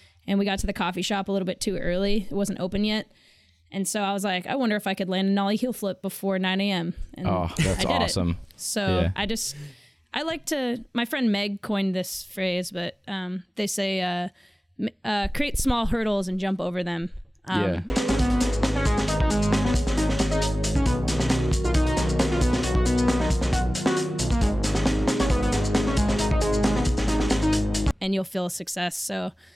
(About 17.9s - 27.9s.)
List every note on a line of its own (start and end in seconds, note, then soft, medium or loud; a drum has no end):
17.90 27.91 D#3 medium
17.90 20.83 G#3 medium
17.90 24.38 B3 medium
17.90 20.82 G#4 medium
17.90 19.07 B4 medium
17.96 snare medium
17.96 closed hi-hat medium
17.96 shaker medium
18.08 18.37 G#1 medium
18.08 18.14 C#4 medium
18.08 snare medium
18.08 closed hi-hat medium
18.08 shaker soft
18.19 18.30 B3 medium
18.19 kick loud
18.19 closed hi-hat medium
18.19 shaker soft
18.30 18.40 B3 loud
18.30 closed hi-hat soft
18.40 19.04 G#1 medium
18.40 snare soft
18.40 closed hi-hat medium
18.40 shaker medium
18.53 shaker soft
18.63 snare loud
18.63 closed hi-hat medium
18.63 shaker soft
18.75 18.85 C#4 loud
18.75 snare soft
18.86 18.97 G#3 loud
18.86 kick medium
18.86 closed hi-hat medium
18.86 shaker medium
18.98 snare medium
18.98 shaker soft
19.07 19.71 G#1 loud
19.07 19.14 D#4 medium
19.07 20.84 C#5 medium
19.07 closed hi-hat medium
19.07 shaker soft
19.20 19.30 D#4 medium
19.20 kick loud
19.30 19.63 G#3 medium
19.30 closed hi-hat medium
19.30 shaker medium
19.42 shaker soft
19.53 snare loud
19.53 closed hi-hat medium
19.53 shaker soft
19.65 19.70 B3 medium
19.65 snare soft
19.74 kick medium
19.74 closed hi-hat medium
19.74 shaker medium
19.87 20.15 G#1 medium
19.87 snare soft
19.87 shaker soft
19.97 20.03 D#4 medium
19.97 snare soft
19.97 closed hi-hat medium
19.97 shaker soft
20.09 snare soft
20.19 20.82 G#1 medium
20.19 snare loud
20.19 closed hi-hat medium
20.19 shaker medium
20.31 20.41 D#4 loud
20.31 shaker soft
20.42 closed hi-hat medium
20.42 shaker soft
20.64 closed hi-hat medium
20.64 shaker medium
20.75 20.85 C#4 medium
20.75 kick medium
20.75 shaker soft
20.86 21.49 B1 loud
20.86 24.38 F#3 medium
20.86 20.92 B3 medium
20.86 22.62 F#4 medium
20.86 24.38 A#4 medium
20.86 kick loud
20.86 closed hi-hat medium
20.86 shaker soft
21.08 snare soft
21.08 closed hi-hat medium
21.08 shaker medium
21.20 snare medium
21.20 shaker soft
21.30 snare loud
21.30 closed hi-hat medium
21.30 shaker soft
21.51 kick medium
21.51 closed hi-hat medium
21.51 shaker medium
21.64 21.93 B1 medium
21.64 21.70 F4 medium
21.64 shaker soft
21.74 21.86 D#4 medium
21.74 kick loud
21.74 closed hi-hat medium
21.74 shaker soft
21.87 21.96 D#4 loud
21.87 closed hi-hat soft
21.97 22.60 B1 medium
21.97 snare soft
21.97 closed hi-hat medium
21.97 shaker medium
22.09 shaker soft
22.19 snare loud
22.19 closed hi-hat medium
22.19 shaker soft
22.31 22.41 F4 loud
22.31 snare soft
22.41 22.53 B3 loud
22.41 kick loud
22.41 closed hi-hat medium
22.41 shaker medium
22.53 snare medium
22.53 shaker soft
22.63 23.27 B1 medium
22.63 24.40 F4 medium
22.63 22.70 F#4 medium
22.63 closed hi-hat medium
22.63 shaker soft
22.75 22.85 F#4 medium
22.75 kick medium
22.86 23.19 B3 medium
22.86 closed hi-hat medium
22.86 shaker medium
22.98 shaker soft
23.08 snare loud
23.08 closed hi-hat medium
23.08 shaker soft
23.20 23.25 D#4 medium
23.20 snare medium
23.30 kick medium
23.30 closed hi-hat medium
23.30 shaker medium
23.41 23.71 B1 medium
23.41 snare soft
23.41 shaker soft
23.53 23.59 F#4 medium
23.53 kick loud
23.53 closed hi-hat medium
23.53 shaker soft
23.75 closed hi-hat medium
23.75 shaker medium
23.86 23.96 F#4 loud
23.86 snare loud
23.86 shaker soft
23.96 closed hi-hat medium
23.96 shaker soft
24.19 24.28 B1 loud
24.19 closed hi-hat medium
24.19 shaker medium
24.30 24.41 A#3 medium
24.30 kick medium
24.30 shaker soft
24.41 25.04 G#1 medium
24.41 27.91 B2 medium
24.41 27.91 G#3 medium
24.41 24.48 G#3 medium
24.41 27.91 D#4 medium
24.41 27.91 G#4 medium
24.41 kick loud
24.41 closed hi-hat medium
24.41 shaker soft
24.64 snare soft
24.64 closed hi-hat medium
24.64 shaker medium
24.75 snare medium
24.75 shaker soft
24.86 snare loud
24.86 closed hi-hat medium
24.86 shaker soft
25.08 snare loud
25.08 closed hi-hat medium
25.08 shaker medium
25.20 25.49 G#1 medium
25.20 25.25 C#4 medium
25.20 snare medium
25.20 closed hi-hat medium
25.20 shaker soft
25.30 25.41 B3 medium
25.30 kick loud
25.30 closed hi-hat medium
25.30 shaker soft
25.42 25.51 B3 loud
25.42 closed hi-hat soft
25.52 26.15 G#1 medium
25.52 snare soft
25.52 closed hi-hat medium
25.52 shaker medium
25.64 shaker soft
25.75 snare loud
25.75 closed hi-hat medium
25.75 shaker soft
25.86 25.96 C#4 loud
25.86 snare soft
25.97 26.09 G#3 loud
25.97 kick medium
25.97 closed hi-hat medium
25.97 shaker medium
26.09 snare medium
26.09 shaker soft
26.19 26.82 G#1 medium
26.19 26.25 D#4 medium
26.19 closed hi-hat medium
26.19 shaker soft
26.31 26.40 D#4 medium
26.31 kick medium
26.41 26.74 G#3 medium
26.41 closed hi-hat medium
26.41 shaker medium
26.53 shaker soft
26.63 snare loud
26.63 closed hi-hat medium
26.63 shaker soft
26.75 26.81 B3 medium
26.75 snare soft
26.85 kick medium
26.85 closed hi-hat medium
26.85 shaker medium
26.97 27.26 G#1 medium
26.97 snare soft
26.97 shaker soft
27.08 27.14 D#4 medium
27.08 snare soft
27.08 closed hi-hat medium
27.08 shaker soft
27.20 snare soft
27.30 27.91 G#1 medium
27.30 snare medium
27.30 closed hi-hat medium
27.30 shaker medium
27.42 27.52 D#4 loud
27.42 shaker soft
27.53 closed hi-hat medium
27.53 shaker soft
27.74 closed hi-hat medium
27.74 shaker medium
27.86 27.91 C#4 medium
27.86 kick medium
27.86 shaker soft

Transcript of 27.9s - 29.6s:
and you'll feel a success. So